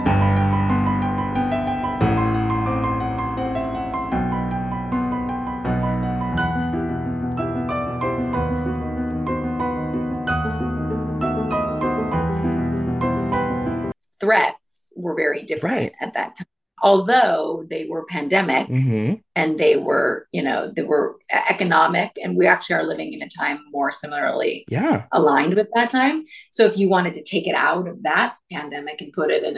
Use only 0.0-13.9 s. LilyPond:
<<
  \new Staff \with { instrumentName = "Grand piano" } { \time 3/4 \key e \minor \tempo 4 = 92 g''16 b''16 g''16 b''16 c'''16 b''16 g''16 b''16 g''16 e''16 g''16 b''16 | fis''16 c'''16 fis''16 c'''16 d'''16 c'''16 fis''16 c'''16 fis''16 e''16 fis''16 c'''16 | g''16 b''16 g''16 b''16 c'''16 b''16 g''16 b''16 fis''16 b''16 fis''16 b''16 | <fis'' b'' fis'''>4. <e'' e'''>8 <d'' d'''>8 <c'' c'''>8 |
<b' fis'' b''>4. <c'' c'''>8 <b' fis'' b''>4 | <fis'' dis''' fis'''>4. <e'' e'''>8 <dis'' b'' dis'''>8 <c'' c'''>8 | <b' g'' b''>4. <c'' c'''>8 <b' g'' b''>4 | }
  \new Staff \with { instrumentName = "Grand piano" } { \time 3/4 \key e \minor <g,, g,>4 b4 b4 | <a,, a,>4 c'4 c'4 | <b,, b,>4 b4 <b,, b, b dis'>4 | e,16 b16 <e' g'>16 b,16 b16 b,16 <e' g'>16 b8 b,16 <e' g'>16 b16 |
dis,16 b16 <b fis'>16 dis16 b16 dis16 <b fis'>16 b8 dis16 <b fis'>16 b16 | dis,16 a16 <b fis'>16 dis16 a16 dis16 <b fis'>16 a8 dis16 <b fis'>16 a16 | e,16 g16 <b e'>16 b,16 g16 b,16 <b e'>16 g8 b,16 <b e'>16 g16 | }
>>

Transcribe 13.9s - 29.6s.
threats were very different Right. at that time. Although they were pandemic hmm and they were, you know, they were economic, and we actually are living in a time more similarly Yeah, aligned with that time. So if you wanted to take it out of that pandemic and put it in